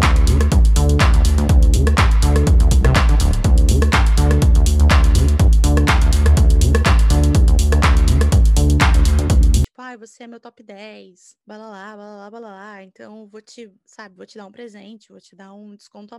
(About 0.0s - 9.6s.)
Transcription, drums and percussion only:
0.03 kick loud
0.03 clap loud
0.03 closed hi-hat medium
0.16 closed hi-hat soft
0.27 open hi-hat loud
0.41 cross-stick medium
0.41 closed hi-hat soft
0.52 kick loud
0.52 closed hi-hat medium
0.65 closed hi-hat soft
0.76 open hi-hat loud
0.89 closed hi-hat soft
1.00 kick loud
1.00 clap loud
1.00 closed hi-hat medium
1.14 closed hi-hat soft
1.25 open hi-hat loud
1.38 closed hi-hat soft
1.49 kick loud
1.49 closed hi-hat medium
1.63 closed hi-hat soft
1.74 open hi-hat loud
1.87 cross-stick medium
1.87 closed hi-hat soft
1.98 kick loud
1.98 clap loud
1.98 closed hi-hat medium
2.11 closed hi-hat soft
2.22 open hi-hat loud
2.36 cross-stick medium
2.36 closed hi-hat soft
2.47 kick loud
2.47 closed hi-hat medium
2.60 closed hi-hat soft
2.71 kick medium
2.71 open hi-hat loud
2.85 cross-stick medium
2.85 closed hi-hat soft
2.95 kick loud
2.95 clap loud
2.95 closed hi-hat medium
3.09 closed hi-hat soft
3.20 open hi-hat loud
3.33 closed hi-hat soft
3.44 kick loud
3.44 closed hi-hat medium
3.58 closed hi-hat soft
3.69 open hi-hat loud
3.82 cross-stick medium
3.82 closed hi-hat soft
3.93 kick loud
3.93 clap loud
3.93 closed hi-hat medium
4.06 closed hi-hat soft
4.17 open hi-hat loud
4.31 cross-stick medium
4.31 closed hi-hat soft
4.42 kick loud
4.42 closed hi-hat medium
4.55 closed hi-hat soft
4.66 open hi-hat loud
4.80 closed hi-hat soft
4.90 kick loud
4.90 clap loud
4.90 closed hi-hat medium
5.04 closed hi-hat soft
5.15 open hi-hat loud
5.28 closed hi-hat soft
5.39 kick loud
5.39 closed hi-hat medium
5.53 closed hi-hat soft
5.64 open hi-hat loud
5.77 cross-stick medium
5.77 closed hi-hat soft
5.88 kick loud
5.88 clap loud
5.88 closed hi-hat medium
6.02 closed hi-hat soft
6.13 open hi-hat loud
6.26 cross-stick medium
6.26 closed hi-hat soft
6.37 kick loud
6.37 closed hi-hat medium
6.50 closed hi-hat soft
6.61 open hi-hat loud
6.75 cross-stick medium
6.75 closed hi-hat soft
6.86 kick loud
6.86 clap loud
6.86 closed hi-hat medium
6.99 closed hi-hat soft
7.10 open hi-hat loud
7.24 closed hi-hat soft
7.35 kick loud
7.35 closed hi-hat medium
7.48 closed hi-hat soft
7.59 open hi-hat loud
7.72 cross-stick medium
7.72 closed hi-hat soft
7.83 kick loud
7.83 clap loud
7.83 closed hi-hat medium
7.97 closed hi-hat soft
8.08 open hi-hat loud
8.21 cross-stick medium
8.21 closed hi-hat soft
8.32 kick loud
8.32 closed hi-hat medium
8.45 closed hi-hat soft
8.57 open hi-hat loud
8.70 closed hi-hat soft
8.81 kick loud
8.81 clap loud
8.81 closed hi-hat medium
8.94 closed hi-hat soft
9.05 open hi-hat loud
9.19 closed hi-hat soft
9.30 kick loud
9.30 closed hi-hat medium
9.43 closed hi-hat soft
9.54 open hi-hat loud

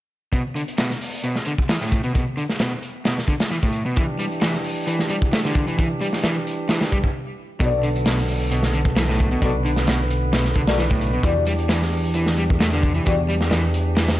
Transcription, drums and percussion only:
0.33 kick medium
0.33 closed hi-hat medium
0.56 closed hi-hat medium
0.68 closed hi-hat soft
0.78 snare loud
0.78 closed hi-hat medium
0.90 snare soft
1.01 open hi-hat medium
1.24 closed hi-hat medium
1.36 snare soft
1.46 closed hi-hat medium
1.58 kick medium
1.69 snare loud
1.69 closed hi-hat medium
1.81 snare soft
1.92 kick medium
1.92 closed hi-hat medium
2.04 closed hi-hat soft
2.15 kick loud
2.15 closed hi-hat medium
2.38 closed hi-hat medium
2.49 snare soft
2.59 snare loud
2.59 closed hi-hat medium
2.83 closed hi-hat medium
3.05 snare loud
3.05 closed hi-hat medium
3.18 snare soft
3.28 kick medium
3.28 closed hi-hat medium
3.40 snare medium
3.40 closed hi-hat medium
3.51 snare soft
3.63 kick medium
3.63 closed hi-hat medium
3.73 closed hi-hat medium
3.96 kick loud
3.96 closed hi-hat medium
4.20 closed hi-hat medium
4.32 closed hi-hat soft
4.41 snare loud
4.41 closed hi-hat medium
4.54 snare soft
4.64 open hi-hat medium
4.88 closed hi-hat medium
4.99 snare soft
5.10 closed hi-hat medium
5.22 kick medium
5.33 snare loud
5.33 closed hi-hat medium
5.45 snare soft
5.55 kick medium
5.55 closed hi-hat medium
5.68 closed hi-hat soft
5.79 kick loud
5.79 closed hi-hat medium
6.01 closed hi-hat medium
6.13 snare soft
6.24 snare loud
6.24 closed hi-hat medium
6.47 closed hi-hat medium
6.69 snare medium
6.69 closed hi-hat medium
6.81 snare loud
6.81 closed hi-hat medium
6.92 kick medium
6.92 closed hi-hat medium
7.04 kick loud
7.60 kick medium
7.60 closed hi-hat medium
7.83 closed hi-hat medium
7.96 closed hi-hat soft
8.06 snare loud
8.06 closed hi-hat medium
8.18 snare soft
8.28 open hi-hat medium
8.52 closed hi-hat medium
8.63 snare soft
8.74 closed hi-hat medium
8.85 kick medium
8.96 snare loud
8.96 closed hi-hat medium
9.09 snare soft
9.19 kick medium
9.19 closed hi-hat medium
9.31 closed hi-hat soft
9.42 kick loud
9.42 closed hi-hat medium
9.65 closed hi-hat medium
9.76 snare soft
9.87 snare loud
9.87 closed hi-hat medium
10.11 closed hi-hat medium
10.33 snare loud
10.33 closed hi-hat medium
10.45 snare soft
10.56 kick medium
10.56 closed hi-hat medium
10.67 snare loud
10.67 closed hi-hat medium
10.78 snare medium
10.90 kick medium
10.90 closed hi-hat medium
11.01 closed hi-hat medium
11.23 kick loud
11.23 closed hi-hat medium
11.47 closed hi-hat medium
11.58 closed hi-hat soft
11.69 snare loud
11.69 closed hi-hat medium
11.82 snare soft
11.92 open hi-hat medium
12.14 closed hi-hat medium
12.26 snare soft
12.37 closed hi-hat medium
12.50 kick medium
12.60 snare loud
12.60 closed hi-hat medium
12.73 snare soft
12.83 kick loud
12.83 closed hi-hat medium
12.95 closed hi-hat soft
13.06 kick loud
13.06 closed hi-hat medium
13.30 closed hi-hat medium
13.41 snare medium
13.51 snare loud
13.51 closed hi-hat medium
13.74 closed hi-hat medium
13.97 snare loud
13.97 closed hi-hat medium
14.08 snare loud
14.08 closed hi-hat medium

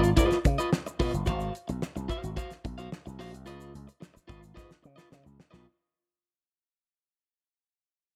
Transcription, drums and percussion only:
0.03 closed hi-hat medium
0.03 shaker medium
0.17 kick loud
0.17 closed hi-hat loud
0.17 shaker loud
0.31 snare soft
0.31 closed hi-hat soft
0.31 shaker medium
0.45 kick loud
0.45 closed hi-hat medium
0.45 shaker soft
0.58 closed hi-hat medium
0.58 shaker medium
0.73 snare loud
0.73 shaker medium
0.86 closed hi-hat soft
0.86 shaker medium
0.99 kick loud
0.99 open hi-hat medium
0.99 shaker medium
1.14 closed hi-hat medium
1.14 shaker medium
1.26 kick loud
1.26 closed hi-hat loud
1.26 shaker medium
1.40 closed hi-hat soft
1.40 shaker medium
1.55 closed hi-hat medium
1.55 shaker medium
1.69 closed hi-hat medium
1.69 shaker medium
1.82 snare loud
1.82 shaker medium
1.97 closed hi-hat soft
1.97 shaker medium
2.09 kick loud
2.09 closed hi-hat medium
2.09 shaker medium
2.24 closed hi-hat medium
2.24 shaker medium
2.37 kick medium
2.37 closed hi-hat medium
2.37 shaker medium
2.50 snare soft
2.50 closed hi-hat soft
2.50 shaker medium
2.65 kick loud
2.65 closed hi-hat medium
2.65 shaker soft
2.78 closed hi-hat soft
2.78 shaker medium
2.92 snare loud
2.92 shaker medium
3.06 closed hi-hat soft
3.06 shaker medium
3.20 open hi-hat medium
3.20 shaker medium
3.34 closed hi-hat medium
3.34 shaker medium
3.46 closed hi-hat loud
3.46 shaker medium
3.61 closed hi-hat soft
3.61 shaker medium
3.75 closed hi-hat medium
3.75 shaker medium
3.89 closed hi-hat medium
3.89 shaker medium
4.02 snare loud
4.02 shaker medium
4.17 closed hi-hat soft
4.17 shaker medium
4.29 kick loud
4.29 closed hi-hat medium
4.29 shaker medium
4.43 closed hi-hat soft
4.43 shaker medium
4.57 kick loud
4.57 snare medium
4.57 shaker medium
4.71 snare medium
4.71 shaker medium
4.84 shaker soft
4.98 snare medium
4.98 shaker medium
5.12 snare loud
5.12 shaker medium
5.27 shaker medium
5.40 snare loud
5.40 shaker medium
5.53 snare medium
5.53 shaker medium

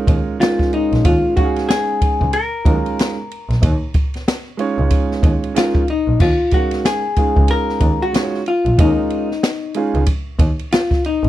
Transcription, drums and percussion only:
0.07 kick medium
0.07 ride medium
0.41 snare loud
0.41 hi-hat pedal medium
0.41 ride medium
0.59 kick medium
0.59 snare soft
0.73 ride soft
0.92 snare soft
0.92 ride soft
1.05 kick loud
1.05 ride medium
1.37 kick medium
1.37 ride soft
1.56 snare soft
1.56 ride soft
1.70 snare loud
1.70 hi-hat pedal medium
1.70 ride medium
2.02 kick medium
2.02 ride medium
2.21 kick medium
2.33 ride medium
2.65 kick medium
2.65 ride medium
2.86 ride soft
2.99 snare loud
2.99 hi-hat pedal soft
2.99 ride medium
3.31 ride medium
3.50 snare soft
3.50 ride soft
3.63 kick loud
3.63 ride medium
3.94 kick medium
3.94 ride medium
4.14 snare soft
4.14 ride soft
4.28 snare loud
4.28 hi-hat pedal medium
4.28 ride medium
4.59 ride medium
4.90 kick medium
4.90 ride medium
5.11 snare soft
5.23 kick medium
5.23 ride medium
5.44 ride soft
5.56 snare loud
5.56 hi-hat pedal medium
5.56 ride medium
5.75 kick medium
5.88 ride soft
6.20 kick loud
6.20 crash medium
6.51 kick medium
6.51 ride medium
6.71 snare soft
6.71 ride soft
6.85 snare loud
6.85 hi-hat pedal medium
6.85 ride medium
7.16 kick medium
7.16 ride medium
7.36 kick medium
7.48 ride medium
7.69 snare soft
7.80 kick medium
7.80 ride medium
8.14 snare loud
8.14 hi-hat pedal soft
8.14 ride medium
8.34 snare soft
8.46 ride medium
8.66 ride soft
8.78 kick loud
8.78 ride medium
9.10 ride soft
9.31 snare soft
9.43 snare loud
9.43 hi-hat pedal medium
9.43 ride medium
9.74 ride medium
9.95 ride soft
10.06 kick medium
10.06 ride medium
10.39 kick medium
10.39 ride medium
10.59 ride soft
10.72 snare loud
10.72 hi-hat pedal medium
10.72 ride medium
10.91 kick medium
10.91 snare soft
11.04 ride medium
11.24 ride soft

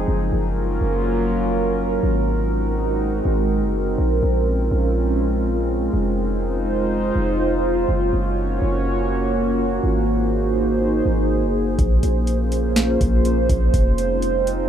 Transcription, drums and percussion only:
11.79 kick loud
11.79 closed hi-hat medium
12.03 closed hi-hat medium
12.27 closed hi-hat medium
12.52 closed hi-hat medium
12.76 snare loud
12.76 closed hi-hat medium
13.01 kick loud
13.01 closed hi-hat medium
13.25 closed hi-hat medium
13.49 kick medium
13.49 closed hi-hat medium
13.74 kick loud
13.74 closed hi-hat medium
13.98 closed hi-hat medium
14.22 closed hi-hat medium
14.47 closed hi-hat medium

